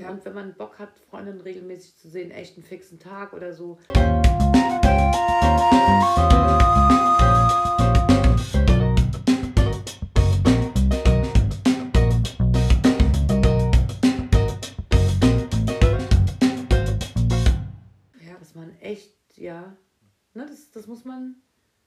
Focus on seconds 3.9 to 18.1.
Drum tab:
HH |x-xx-xxxxxxx-xox|x-xx-xxxxxxx-xox|x-xxxxxxx-oxxxxx|x-xxx-xxx-oxx-xx|
SD |----o-o---o-o--o|-o--o-----o-oo--|----o-o---o-o--o|-o--o-----o-oo--|
BD |o-o---o---------|o-o---o----o-o--|o-o---o---o-----|o-o---o----o-o--|

HH |xxxxx-xxx-oxxxxx|x-xxxxxxxxox----|
SD |----o-o---o-o--o|-o--o-----------|
BD |o-o---o---o-----|o-o---o----o----|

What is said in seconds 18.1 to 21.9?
Ja. dass man echt ja, ne, das, das muss man